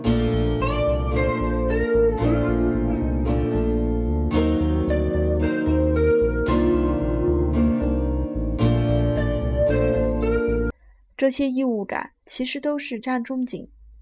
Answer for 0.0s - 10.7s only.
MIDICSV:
0, 0, Header, 1, 5, 480
1, 0, Start_track
1, 0, Key_signature, -2, "major"
1, 0, Tempo, 534283
1, 53, Time_signature, 4, 2, 24, 8
1, 9619, End_track
2, 0, Start_track
2, 0, Title_t, "Electric slide guitar"
2, 0, Program_c, 0, 29
2, 554, Note_on_c, 0, 74, 121
2, 1039, Note_off_c, 0, 74, 0
2, 1046, Note_on_c, 0, 72, 97
2, 1525, Note_off_c, 0, 72, 0
2, 1528, Note_on_c, 0, 70, 103
2, 1878, Note_off_c, 0, 70, 0
2, 1878, Note_on_c, 0, 69, 103
2, 2006, Note_off_c, 0, 69, 0
2, 2017, Note_on_c, 0, 65, 72
2, 2646, Note_off_c, 0, 65, 0
2, 2646, Note_on_c, 0, 63, 72
2, 2922, Note_off_c, 0, 63, 0
2, 4404, Note_on_c, 0, 74, 113
2, 4875, Note_on_c, 0, 72, 91
2, 4885, Note_off_c, 0, 74, 0
2, 5354, Note_on_c, 0, 70, 99
2, 5361, Note_off_c, 0, 72, 0
2, 5824, Note_on_c, 0, 65, 75
2, 5840, Note_off_c, 0, 70, 0
2, 6745, Note_off_c, 0, 65, 0
2, 8243, Note_on_c, 0, 74, 114
2, 8712, Note_off_c, 0, 74, 0
2, 8715, Note_on_c, 0, 72, 95
2, 9153, Note_off_c, 0, 72, 0
2, 9186, Note_on_c, 0, 70, 96
2, 9619, Note_off_c, 0, 70, 0
2, 9619, End_track
3, 0, Start_track
3, 0, Title_t, "Tine electric piano"
3, 0, Program_c, 1, 4
3, 0, Control_c, 1, 64, 127
3, 43, Note_on_c, 1, 69, 92
3, 53, Note_on_c, 1, 62, 82
3, 63, Note_on_c, 1, 58, 102
3, 63, Note_on_c, 1, 65, 77
3, 64, Control_c, 1, 64, 0
3, 201, Control_c, 1, 64, 127
3, 733, Note_off_c, 1, 69, 0
3, 738, Note_off_c, 1, 62, 0
3, 743, Note_off_c, 1, 58, 0
3, 743, Note_off_c, 1, 65, 0
3, 1002, Note_on_c, 1, 69, 69
3, 1010, Note_on_c, 1, 62, 65
3, 1015, Note_on_c, 1, 65, 66
3, 1023, Note_on_c, 1, 58, 83
3, 1693, Note_off_c, 1, 69, 0
3, 1697, Note_off_c, 1, 62, 0
3, 1700, Note_off_c, 1, 65, 0
3, 1704, Note_off_c, 1, 58, 0
3, 1969, Note_on_c, 1, 57, 70
3, 1975, Note_on_c, 1, 62, 73
3, 1987, Note_on_c, 1, 65, 72
3, 1994, Note_on_c, 1, 72, 76
3, 2657, Note_off_c, 1, 57, 0
3, 2660, Note_off_c, 1, 62, 0
3, 2666, Note_off_c, 1, 65, 0
3, 2670, Note_off_c, 1, 72, 0
3, 2929, Note_on_c, 1, 69, 93
3, 2937, Note_on_c, 1, 62, 81
3, 2944, Note_on_c, 1, 65, 80
3, 2954, Note_on_c, 1, 58, 102
3, 3617, Note_off_c, 1, 69, 0
3, 3621, Note_off_c, 1, 62, 0
3, 3625, Note_off_c, 1, 65, 0
3, 3630, Note_off_c, 1, 58, 0
3, 3890, Note_on_c, 1, 58, 95
3, 3900, Note_on_c, 1, 63, 88
3, 3906, Note_on_c, 1, 66, 85
3, 3908, Control_c, 1, 64, 0
3, 3911, Note_on_c, 1, 72, 98
3, 4093, Control_c, 1, 64, 127
3, 4578, Note_off_c, 1, 58, 0
3, 4583, Note_off_c, 1, 63, 0
3, 4586, Note_off_c, 1, 66, 0
3, 4588, Note_off_c, 1, 72, 0
3, 4855, Note_on_c, 1, 58, 71
3, 4859, Note_on_c, 1, 63, 62
3, 4865, Note_on_c, 1, 66, 67
3, 4874, Note_on_c, 1, 72, 80
3, 5540, Note_off_c, 1, 58, 0
3, 5543, Note_off_c, 1, 63, 0
3, 5546, Note_off_c, 1, 66, 0
3, 5550, Note_off_c, 1, 72, 0
3, 5819, Note_on_c, 1, 58, 69
3, 5825, Note_on_c, 1, 62, 76
3, 5828, Control_c, 1, 64, 0
3, 5833, Note_on_c, 1, 63, 69
3, 5836, Note_on_c, 1, 72, 81
3, 5972, Control_c, 1, 64, 127
3, 6502, Note_off_c, 1, 58, 0
3, 6505, Note_off_c, 1, 62, 0
3, 6509, Note_off_c, 1, 63, 0
3, 6511, Note_off_c, 1, 72, 0
3, 6779, Note_on_c, 1, 58, 86
3, 6784, Note_on_c, 1, 62, 84
3, 6795, Note_on_c, 1, 63, 78
3, 6800, Note_on_c, 1, 72, 88
3, 7462, Note_off_c, 1, 58, 0
3, 7465, Note_off_c, 1, 62, 0
3, 7470, Note_off_c, 1, 63, 0
3, 7473, Note_off_c, 1, 72, 0
3, 7726, Note_on_c, 1, 69, 93
3, 7735, Note_on_c, 1, 62, 78
3, 7743, Note_on_c, 1, 65, 78
3, 7749, Note_on_c, 1, 58, 96
3, 7750, Control_c, 1, 64, 0
3, 7881, Control_c, 1, 64, 127
3, 8415, Note_off_c, 1, 69, 0
3, 8419, Note_off_c, 1, 62, 0
3, 8424, Note_off_c, 1, 65, 0
3, 8426, Note_off_c, 1, 58, 0
3, 8689, Note_on_c, 1, 69, 70
3, 8698, Note_on_c, 1, 62, 72
3, 8702, Note_on_c, 1, 65, 62
3, 8711, Note_on_c, 1, 58, 85
3, 9376, Note_off_c, 1, 69, 0
3, 9380, Note_off_c, 1, 62, 0
3, 9383, Note_off_c, 1, 65, 0
3, 9387, Note_off_c, 1, 58, 0
3, 9619, End_track
4, 0, Start_track
4, 0, Title_t, "Nylon-string guitar"
4, 0, Program_c, 2, 24
4, 35, Note_on_c, 2, 46, 86
4, 53, Note_on_c, 2, 53, 99
4, 69, Note_on_c, 2, 57, 98
4, 85, Note_on_c, 2, 62, 102
4, 987, Note_off_c, 2, 46, 0
4, 997, Note_on_c, 2, 46, 59
4, 1001, Note_off_c, 2, 53, 0
4, 1012, Note_off_c, 2, 57, 0
4, 1012, Note_on_c, 2, 53, 63
4, 1021, Note_off_c, 2, 62, 0
4, 1022, Note_on_c, 2, 57, 65
4, 1031, Note_on_c, 2, 62, 58
4, 1221, Note_off_c, 2, 62, 0
4, 1232, Note_on_c, 2, 62, 52
4, 1246, Note_off_c, 2, 46, 0
4, 1253, Note_off_c, 2, 53, 0
4, 1259, Note_off_c, 2, 57, 0
4, 1267, Note_on_c, 2, 53, 41
4, 1953, Note_on_c, 2, 46, 82
4, 1962, Note_off_c, 2, 53, 0
4, 1964, Note_off_c, 2, 62, 0
4, 1973, Note_on_c, 2, 53, 80
4, 1988, Note_on_c, 2, 57, 93
4, 2007, Note_on_c, 2, 62, 86
4, 2910, Note_off_c, 2, 46, 0
4, 2921, Note_on_c, 2, 46, 61
4, 2922, Note_off_c, 2, 53, 0
4, 2932, Note_off_c, 2, 57, 0
4, 2933, Note_on_c, 2, 53, 64
4, 2941, Note_off_c, 2, 62, 0
4, 2943, Note_on_c, 2, 57, 71
4, 2951, Note_on_c, 2, 62, 67
4, 3146, Note_off_c, 2, 62, 0
4, 3157, Note_on_c, 2, 62, 57
4, 3164, Note_off_c, 2, 57, 0
4, 3169, Note_off_c, 2, 46, 0
4, 3174, Note_on_c, 2, 57, 53
4, 3175, Note_off_c, 2, 53, 0
4, 3194, Note_on_c, 2, 53, 48
4, 3870, Note_on_c, 2, 51, 93
4, 3884, Note_off_c, 2, 53, 0
4, 3887, Note_off_c, 2, 62, 0
4, 3888, Note_on_c, 2, 54, 101
4, 3896, Note_off_c, 2, 57, 0
4, 3901, Note_on_c, 2, 60, 102
4, 3914, Note_on_c, 2, 63, 99
4, 3923, Note_on_c, 2, 70, 97
4, 4837, Note_off_c, 2, 54, 0
4, 4848, Note_on_c, 2, 54, 55
4, 4856, Note_off_c, 2, 60, 0
4, 4860, Note_on_c, 2, 60, 61
4, 4869, Note_off_c, 2, 63, 0
4, 4873, Note_on_c, 2, 63, 55
4, 4879, Note_off_c, 2, 70, 0
4, 4883, Note_on_c, 2, 70, 58
4, 5074, Note_off_c, 2, 70, 0
4, 5085, Note_on_c, 2, 70, 53
4, 5091, Note_off_c, 2, 63, 0
4, 5093, Note_off_c, 2, 54, 0
4, 5099, Note_off_c, 2, 60, 0
4, 5102, Note_on_c, 2, 63, 45
4, 5119, Note_on_c, 2, 60, 39
4, 5802, Note_off_c, 2, 51, 0
4, 5805, Note_on_c, 2, 48, 86
4, 5826, Note_on_c, 2, 51, 91
4, 5832, Note_off_c, 2, 70, 0
4, 5838, Note_off_c, 2, 60, 0
4, 5842, Note_on_c, 2, 58, 90
4, 5852, Note_off_c, 2, 63, 0
4, 5856, Note_on_c, 2, 62, 87
4, 6755, Note_off_c, 2, 48, 0
4, 6766, Note_on_c, 2, 48, 61
4, 6767, Note_off_c, 2, 51, 0
4, 6778, Note_on_c, 2, 51, 59
4, 6785, Note_off_c, 2, 58, 0
4, 6789, Note_on_c, 2, 58, 63
4, 6793, Note_off_c, 2, 62, 0
4, 6800, Note_on_c, 2, 62, 69
4, 6994, Note_off_c, 2, 62, 0
4, 7005, Note_on_c, 2, 62, 56
4, 7012, Note_off_c, 2, 48, 0
4, 7012, Note_off_c, 2, 58, 0
4, 7018, Note_off_c, 2, 51, 0
4, 7023, Note_on_c, 2, 58, 48
4, 7036, Note_on_c, 2, 51, 42
4, 7713, Note_on_c, 2, 46, 96
4, 7729, Note_off_c, 2, 51, 0
4, 7733, Note_on_c, 2, 53, 97
4, 7749, Note_off_c, 2, 58, 0
4, 7753, Note_on_c, 2, 57, 101
4, 7762, Note_off_c, 2, 62, 0
4, 7766, Note_on_c, 2, 62, 107
4, 8670, Note_off_c, 2, 46, 0
4, 8681, Note_off_c, 2, 53, 0
4, 8681, Note_on_c, 2, 46, 60
4, 8692, Note_on_c, 2, 53, 57
4, 8693, Note_off_c, 2, 57, 0
4, 8703, Note_on_c, 2, 57, 71
4, 8704, Note_off_c, 2, 62, 0
4, 8715, Note_on_c, 2, 62, 65
4, 8910, Note_off_c, 2, 62, 0
4, 8921, Note_on_c, 2, 62, 49
4, 8928, Note_off_c, 2, 46, 0
4, 8934, Note_off_c, 2, 53, 0
4, 8940, Note_off_c, 2, 57, 0
4, 8955, Note_on_c, 2, 53, 45
4, 9619, Note_off_c, 2, 53, 0
4, 9619, Note_off_c, 2, 62, 0
4, 9619, End_track
5, 0, Start_track
5, 0, Title_t, "Analog synth bass"
5, 0, Program_c, 3, 38
5, 54, Note_on_c, 3, 34, 104
5, 246, Note_off_c, 3, 34, 0
5, 297, Note_on_c, 3, 34, 103
5, 488, Note_off_c, 3, 34, 0
5, 538, Note_on_c, 3, 33, 96
5, 729, Note_off_c, 3, 33, 0
5, 779, Note_on_c, 3, 36, 89
5, 1162, Note_off_c, 3, 36, 0
5, 1261, Note_on_c, 3, 34, 97
5, 1643, Note_off_c, 3, 34, 0
5, 1744, Note_on_c, 3, 33, 107
5, 1933, Note_off_c, 3, 33, 0
5, 1982, Note_on_c, 3, 34, 102
5, 2172, Note_off_c, 3, 34, 0
5, 2223, Note_on_c, 3, 34, 110
5, 2413, Note_off_c, 3, 34, 0
5, 2460, Note_on_c, 3, 33, 87
5, 2651, Note_off_c, 3, 33, 0
5, 2705, Note_on_c, 3, 36, 92
5, 3086, Note_off_c, 3, 36, 0
5, 3182, Note_on_c, 3, 34, 99
5, 3654, Note_on_c, 3, 38, 103
5, 3668, Note_off_c, 3, 34, 0
5, 3848, Note_off_c, 3, 38, 0
5, 3895, Note_on_c, 3, 39, 105
5, 4088, Note_off_c, 3, 39, 0
5, 4135, Note_on_c, 3, 39, 104
5, 4328, Note_off_c, 3, 39, 0
5, 4377, Note_on_c, 3, 38, 98
5, 4569, Note_off_c, 3, 38, 0
5, 4620, Note_on_c, 3, 39, 94
5, 4907, Note_off_c, 3, 39, 0
5, 5092, Note_on_c, 3, 39, 109
5, 5478, Note_off_c, 3, 39, 0
5, 5579, Note_on_c, 3, 34, 89
5, 5770, Note_off_c, 3, 34, 0
5, 5817, Note_on_c, 3, 36, 109
5, 6009, Note_off_c, 3, 36, 0
5, 6050, Note_on_c, 3, 36, 100
5, 6245, Note_off_c, 3, 36, 0
5, 6299, Note_on_c, 3, 34, 94
5, 6490, Note_off_c, 3, 34, 0
5, 6535, Note_on_c, 3, 38, 94
5, 6920, Note_off_c, 3, 38, 0
5, 7017, Note_on_c, 3, 36, 99
5, 7401, Note_off_c, 3, 36, 0
5, 7498, Note_on_c, 3, 33, 92
5, 7690, Note_off_c, 3, 33, 0
5, 7741, Note_on_c, 3, 34, 96
5, 7931, Note_off_c, 3, 34, 0
5, 7982, Note_on_c, 3, 34, 111
5, 8172, Note_off_c, 3, 34, 0
5, 8223, Note_on_c, 3, 33, 103
5, 8412, Note_off_c, 3, 33, 0
5, 8457, Note_on_c, 3, 36, 90
5, 8649, Note_off_c, 3, 36, 0
5, 8697, Note_on_c, 3, 34, 98
5, 8889, Note_off_c, 3, 34, 0
5, 8940, Note_on_c, 3, 33, 98
5, 9322, Note_off_c, 3, 33, 0
5, 9410, Note_on_c, 3, 33, 93
5, 9604, Note_off_c, 3, 33, 0
5, 9619, End_track
0, 0, End_of_file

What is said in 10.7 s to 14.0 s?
这些异物感其实都是张仲景